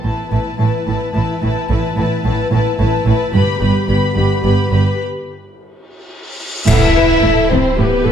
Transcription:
0.03 0.12 A1 soft
0.03 0.11 A2 soft
0.03 3.30 E3 soft
0.03 3.30 B3 soft
0.03 0.30 E4 soft
0.03 0.29 B4 soft
0.03 0.30 A5 soft
0.30 0.40 A1 soft
0.30 0.39 A2 soft
0.30 0.57 E4 soft
0.30 0.58 B4 soft
0.30 0.59 A5 soft
0.59 0.68 A1 soft
0.59 0.67 A2 soft
0.59 0.86 E4 soft
0.59 0.87 B4 soft
0.59 0.86 A5 soft
0.87 0.96 A1 soft
0.87 0.95 A2 soft
0.87 1.13 E4 soft
0.87 1.13 B4 soft
0.87 1.13 A5 soft
1.14 1.24 A1 soft
1.14 1.22 A2 soft
1.14 1.41 E4 soft
1.14 1.41 B4 soft
1.14 1.41 A5 soft
1.42 1.51 A1 soft
1.42 1.50 A2 soft
1.42 1.69 E4 soft
1.42 1.68 B4 soft
1.42 1.68 A5 soft
1.69 1.78 A1 medium
1.69 1.78 A2 soft
1.69 1.96 E4 soft
1.69 1.96 B4 soft
1.69 1.96 A5 soft
1.97 2.05 A1 soft
1.97 2.05 A2 soft
1.97 2.23 E4 soft
1.97 2.24 B4 soft
1.97 2.23 A5 soft
2.24 2.33 A1 soft
2.24 2.32 A2 soft
2.24 2.51 E4 soft
2.24 2.52 B4 soft
2.24 2.51 A5 soft
2.51 2.60 A1 soft
2.51 2.59 A2 medium
2.51 2.78 E4 soft
2.51 2.78 B4 soft
2.51 2.78 A5 soft
2.79 2.88 A1 medium
2.79 2.87 A2 soft
2.79 3.05 E4 soft
2.79 3.05 B4 soft
2.79 3.06 A5 soft
3.06 3.14 A1 medium
3.06 3.14 A2 soft
3.06 3.33 E4 soft
3.06 3.32 B4 soft
3.06 3.34 A5 soft
3.33 3.42 G1 medium
3.33 3.42 G2 medium
3.33 4.95 D3 medium
3.33 4.95 B3 soft
3.33 3.59 G4 soft
3.33 3.60 B4 soft
3.33 3.60 B5 medium
3.60 3.70 G1 soft
3.60 3.69 G2 soft
3.60 3.87 G4 soft
3.60 3.86 B4 soft
3.60 3.87 B5 soft
3.87 3.97 G1 soft
3.87 3.96 G2 soft
3.87 4.14 G4 soft
3.87 4.14 B4 soft
3.87 4.15 B5 soft
4.15 4.25 G1 soft
4.15 4.24 G2 soft
4.15 4.42 G4 soft
4.15 4.42 B4 soft
4.15 4.43 B5 soft
4.43 4.53 G1 soft
4.43 4.51 G2 soft
4.43 4.70 G4 soft
4.43 4.71 B4 soft
4.43 4.70 B5 soft
4.71 4.80 G1 soft
4.71 4.80 G2 soft
4.71 4.99 G4 soft
4.71 4.99 B4 soft
4.71 4.99 B5 soft
4.99 cymbal swell soft
6.67 6.76 A1 medium
6.67 6.76 A2 medium
6.67 6.87 E3 medium
6.67 6.87 B3 medium
6.67 7.47 E4 medium
6.67 6.93 A4 medium
6.67 7.47 E5 medium
6.67 concert bass drum medium
6.67 crash medium
6.67 impact medium
6.95 7.23 B4 medium
7.23 7.31 A1 soft
7.23 7.31 A2 soft
7.23 7.51 A4 medium
7.50 7.59 A1 medium
7.50 7.59 A2 medium
7.50 7.78 C4 medium
7.50 7.78 E4 medium
7.50 7.78 C5 medium
7.78 7.86 A1 medium
7.78 7.86 A2 soft
7.78 8.12 B3 medium
7.78 8.06 G4 medium
7.78 8.12 B4 medium
8.05 8.12 A1 medium
8.05 8.12 A2 soft
8.05 8.12 A4 medium

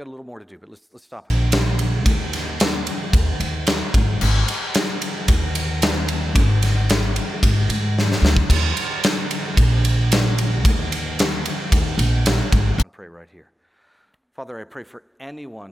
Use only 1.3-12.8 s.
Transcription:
1.30 2.06 A#1 loud
1.52 snare loud
1.52 ride loud
1.79 ride medium
2.06 2.88 D#2 loud
2.06 kick loud
2.06 ride medium
2.33 snare soft
2.33 ride medium
2.60 snare loud
2.60 ride medium
2.87 ride medium
3.13 3.34 D#2 medium
3.13 kick loud
3.13 ride medium
3.40 3.81 D#2 medium
3.40 ride medium
3.67 snare loud
3.67 ride medium
3.94 4.15 G#1 medium
3.94 kick loud
3.94 ride medium
4.21 4.42 G#1 loud
4.21 crash medium
4.48 ride medium
4.74 snare loud
4.74 ride medium
5.02 ride medium
5.28 6.36 D#2 loud
5.28 kick loud
5.28 ride loud
5.55 ride medium
5.82 snare loud
5.82 ride loud
6.08 ride medium
6.35 7.17 G#1 medium
6.35 kick loud
6.35 ride medium
6.62 snare soft
6.62 ride medium
6.90 snare loud
6.90 ride medium
7.16 ride medium
7.43 7.63 G#1 medium
7.43 kick loud
7.43 ride loud
7.69 8.10 G#2 medium
7.69 ride medium
7.99 snare medium
8.12 snare medium
8.22 8.43 D2 medium
8.22 snare medium
8.37 kick loud
8.50 8.70 D#2 loud
8.50 kick medium
8.50 ride medium
8.50 crash medium
8.77 ride medium
9.04 snare loud
9.04 ride medium
9.31 ride medium
9.57 10.65 A#1 loud
9.57 kick loud
9.57 ride loud
9.85 ride medium
10.12 snare loud
10.12 ride loud
10.38 ride medium
10.65 11.47 D#2 loud
10.65 kick loud
10.65 ride loud
10.92 ride medium
11.19 snare loud
11.19 ride medium
11.46 ride medium
11.72 11.93 D#2 medium
11.72 kick loud
11.72 ride loud
11.98 12.39 A#1 medium
11.98 ride medium
12.26 snare loud
12.26 ride loud
12.52 12.73 G#1 medium
12.52 kick loud
12.52 ride medium
12.78 12.83 G#1 loud
12.78 crash medium

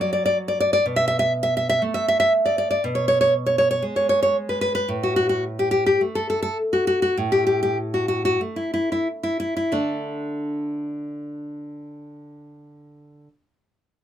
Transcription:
0.00 0.81 F#3 soft
0.00 0.11 D5 medium
0.13 0.24 D5 medium
0.26 0.37 D5 medium
0.48 0.59 D5 medium
0.60 0.72 D5 medium
0.73 0.85 D5 medium
0.86 1.80 B2 medium
0.96 1.06 E5 medium
1.08 1.18 E5 medium
1.19 1.32 E5 medium
1.43 1.56 E5 medium
1.57 1.68 E5 medium
1.69 1.82 E5 medium
1.82 2.78 A3 soft
1.94 2.07 E5 medium
2.08 2.19 E5 medium
2.20 2.32 E5 medium
2.46 2.57 D5 medium
2.58 2.69 D5 medium
2.71 2.83 D5 medium
2.84 3.81 B2 medium
2.95 3.07 C#5 medium
3.08 3.20 C#5 medium
3.21 3.33 C#5 medium
3.46 3.57 C#5 medium
3.58 3.69 C#5 medium
3.71 3.83 C#5 medium
3.82 4.84 G#3 soft
3.96 4.08 C#5 medium
4.09 4.21 C#5 medium
4.23 4.36 C#5 medium
4.49 4.60 B4 medium
4.61 4.74 B4 medium
4.75 4.89 B4 medium
4.88 5.96 A2 medium
5.03 5.15 F#4 medium
5.16 5.28 F#4 medium
5.29 5.43 F#4 medium
5.59 5.70 G4 medium
5.71 5.85 G4 medium
5.86 6.00 G4 medium
6.01 7.12 A3 soft
6.15 6.29 A4 medium
6.30 6.41 A4 medium
6.42 6.57 A4 medium
6.73 6.86 F#4 medium
6.87 7.01 F#4 medium
7.02 7.16 F#4 medium
7.17 8.36 A2 medium
7.32 7.45 G4 medium
7.47 7.61 G4 medium
7.63 7.77 G4 medium
7.94 8.07 F#4 medium
8.08 8.23 F#4 medium
8.25 8.40 F#4 medium
8.41 9.68 A3 soft
8.56 8.72 E4 soft
8.74 8.89 E4 medium
8.92 9.07 E4 medium
9.23 9.39 E4 medium
9.40 9.55 E4 medium
9.57 9.72 E4 medium
9.72 13.27 D3 soft
9.72 13.28 A3 soft
9.72 13.28 D4 medium

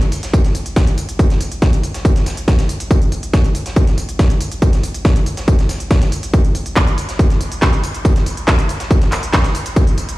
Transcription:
0.02 closed hi-hat medium
0.12 open hi-hat loud
0.12 tambourine medium
0.23 snare soft
0.23 closed hi-hat medium
0.33 kick loud
0.33 closed hi-hat medium
0.33 tambourine medium
0.44 snare soft
0.44 closed hi-hat medium
0.55 open hi-hat loud
0.55 tambourine medium
0.66 closed hi-hat medium
0.76 kick loud
0.76 snare loud
0.76 closed hi-hat medium
0.76 tambourine medium
0.87 closed hi-hat medium
0.98 open hi-hat loud
0.98 tambourine medium
1.09 closed hi-hat medium
1.19 kick loud
1.19 closed hi-hat medium
1.19 tambourine medium
1.30 snare soft
1.30 closed hi-hat medium
1.41 open hi-hat loud
1.41 tambourine medium
1.52 closed hi-hat medium
1.62 kick loud
1.62 snare loud
1.62 closed hi-hat medium
1.62 tambourine medium
1.73 closed hi-hat medium
1.73 closed hi-hat soft
1.83 open hi-hat loud
1.83 tambourine medium
1.94 snare soft
1.94 closed hi-hat medium
2.05 kick loud
2.05 closed hi-hat medium
2.05 tambourine medium
2.16 snare medium
2.16 closed hi-hat medium
2.26 snare soft
2.26 open hi-hat loud
2.26 tambourine medium
2.37 closed hi-hat medium
2.48 kick loud
2.48 snare loud
2.48 closed hi-hat medium
2.48 tambourine medium
2.59 snare medium
2.59 closed hi-hat medium
2.69 open hi-hat loud
2.69 tambourine medium
2.80 closed hi-hat medium
2.80 closed hi-hat soft
2.91 kick loud
2.91 closed hi-hat medium
2.91 tambourine medium
3.02 closed hi-hat medium
3.12 open hi-hat loud
3.12 tambourine medium
3.23 closed hi-hat medium
3.33 kick loud
3.33 snare loud
3.33 closed hi-hat medium
3.33 tambourine medium
3.44 closed hi-hat medium
3.55 open hi-hat loud
3.55 tambourine medium
3.66 snare soft
3.66 closed hi-hat medium
3.76 kick loud
3.76 closed hi-hat medium
3.76 tambourine medium
3.87 snare soft
3.87 closed hi-hat medium
3.98 open hi-hat loud
3.98 tambourine medium
4.09 closed hi-hat medium
4.19 kick loud
4.19 snare loud
4.19 closed hi-hat medium
4.19 tambourine medium
4.30 closed hi-hat medium
4.41 open hi-hat loud
4.41 tambourine medium
4.52 closed hi-hat medium
4.62 kick loud
4.62 closed hi-hat medium
4.62 tambourine medium
4.73 snare soft
4.73 closed hi-hat medium
4.83 open hi-hat loud
4.83 tambourine medium
4.94 closed hi-hat medium
5.05 kick loud
5.05 snare loud
5.05 closed hi-hat medium
5.05 tambourine medium
5.16 closed hi-hat medium
5.16 closed hi-hat soft
5.26 open hi-hat loud
5.26 tambourine medium
5.37 snare soft
5.37 closed hi-hat medium
5.48 kick loud
5.48 closed hi-hat medium
5.48 tambourine medium
5.59 snare medium
5.59 closed hi-hat medium
5.69 snare soft
5.69 open hi-hat loud
5.69 tambourine medium
5.80 closed hi-hat medium
5.91 kick loud
5.91 snare loud
5.91 closed hi-hat medium
5.91 tambourine medium
6.02 snare medium
6.02 closed hi-hat medium
6.12 open hi-hat loud
6.12 tambourine medium
6.23 closed hi-hat soft
6.23 closed hi-hat medium
6.33 kick loud
6.33 closed hi-hat medium
6.33 tambourine medium
6.45 closed hi-hat medium
6.55 open hi-hat loud
6.55 tambourine medium
6.66 closed hi-hat medium
6.76 kick loud
6.76 snare loud
6.76 clap loud
6.76 closed hi-hat medium
6.76 tambourine medium
6.87 closed hi-hat medium
6.98 open hi-hat loud
6.98 tambourine medium
7.09 snare soft
7.09 closed hi-hat medium
7.19 kick loud
7.19 closed hi-hat medium
7.19 tambourine medium
7.30 snare soft
7.30 closed hi-hat medium
7.41 open hi-hat loud
7.41 tambourine medium
7.52 closed hi-hat medium
7.62 kick loud
7.62 snare loud
7.62 clap loud
7.62 closed hi-hat medium
7.62 tambourine medium
7.73 closed hi-hat medium
7.84 open hi-hat loud
7.84 tambourine medium
7.94 closed hi-hat medium
8.05 kick loud
8.05 closed hi-hat medium
8.05 tambourine medium
8.16 snare soft
8.16 closed hi-hat medium
8.26 open hi-hat loud
8.26 tambourine medium
8.37 closed hi-hat medium
8.48 kick loud
8.48 snare loud
8.48 clap loud
8.48 closed hi-hat medium
8.48 tambourine medium
8.59 closed hi-hat medium
8.59 closed hi-hat soft
8.69 open hi-hat loud
8.69 tambourine medium
8.80 snare soft
8.80 closed hi-hat medium
8.91 kick loud
8.91 closed hi-hat medium
8.91 tambourine medium
9.02 snare medium
9.02 closed hi-hat medium
9.12 snare soft
9.12 clap medium
9.12 open hi-hat loud
9.12 tambourine medium
9.23 closed hi-hat medium
9.33 kick loud
9.33 snare loud
9.33 clap loud
9.33 closed hi-hat medium
9.33 tambourine medium
9.44 snare medium
9.44 closed hi-hat medium
9.55 open hi-hat loud
9.55 tambourine medium
9.66 closed hi-hat medium
9.66 closed hi-hat soft
9.76 kick loud
9.76 closed hi-hat medium
9.76 tambourine medium
9.87 closed hi-hat medium
9.98 open hi-hat loud
9.98 tambourine medium
10.09 closed hi-hat medium

